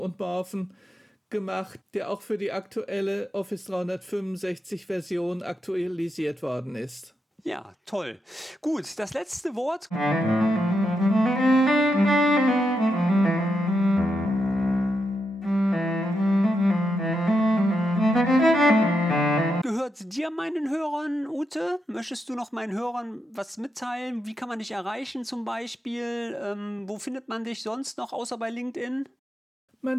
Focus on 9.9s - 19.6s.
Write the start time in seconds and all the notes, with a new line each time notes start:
9.98 D3
10.12 E3
10.25 A2
10.41 A3
10.56 F3
10.71 G3
10.84 F3
10.99 G3
11.12 A3
11.26 B3
11.39 C4
11.67 D4
11.95 G3
12.08 D4
12.37 C4
12.48 B3
12.79 A3
12.94 F3
13.09 G3
13.25 E3
13.38 F3
13.68 G3
13.97 E2
14.26 C2
15.43 G3
15.73 E3
16.03 F3
16.16 G3
16.44 A3
16.57 G3
16.70 F3
17.00 E3
17.14 F3
17.28 A3
17.57 G3
17.71 F3
17.99 A3
18.14 B3
18.27 C4
18.42 E4
18.56 D4
18.70 A3
18.82 F3
19.10 D3
19.38 E3
19.50 F3